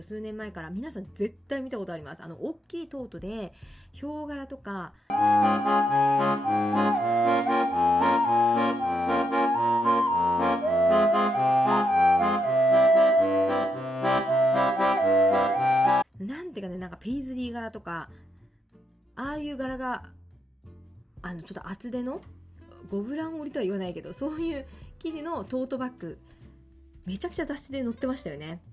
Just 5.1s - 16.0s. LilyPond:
<<
  \new Staff \with { instrumentName = "Bansuri" } { \time 7/8 \tempo 4 = 115 aes''8 g''8 aes''8 aes''8 r8 g''8 aes''8 | f''4 g''8 aes''8 bes''8 aes''8 r8 | g''4 aes''8 bes''8 c'''8 bes''8 r8 | e''4 f''8 g''8 aes''32 bes''32 aes''16 g''8 f''8 |
e''2~ e''8 r4 | e''8 f''8 g''8 e''8 f''8 g''8 aes''8 | }
  \new Staff \with { instrumentName = "Accordion" } { \time 7/8 r8 <aes des' f' aes'>8 <aes des' f' aes'>8 r8 <aes des' f' aes'>8 r8 <aes des' f' aes'>8 | r8 <bes des' f' bes'>8 <bes des' f' bes'>8 r8 <bes des' f' bes'>8 r8 <bes des' f' bes'>8 | r8 <bes des' f' bes'>8 <bes des' f' bes'>8 r8 <bes des' f' bes'>8 r8 <bes des' f' bes'>8 | r8 <aes c' f' aes'>8 <aes c' f' aes'>8 r8 <aes c' f' aes'>8 r8 <aes c' f' aes'>8 |
r8 <g c' e' g'>8 <g c' e' g'>8 r8 <g c' e' g'>8 r8 <g c' e' g'>8 | r8 <g c' e' g'>8 <g c' e' g'>8 r8 <g c' e' g'>8 r8 <g c' e' g'>8 | }
  \new Staff \with { instrumentName = "Accordion" } { \clef bass \time 7/8 aes,4 r8 des4 aes,4 | bes,4 r8 f,4 bes,4 | f,4 r8 bes,4 f,4 | f,4 r8 c4 f,4 |
c4 r8 g,4 c4 | c4 r8 g,4 c4 | }
>>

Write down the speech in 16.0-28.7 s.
なんていうかね、なんかペイズリー柄とか、ああいう柄が、あの、ちょっと厚手の、ゴブラン織りとは言わないけど、そういう生地のトートバッグ、めちゃくちゃ雑誌で載ってましたよね。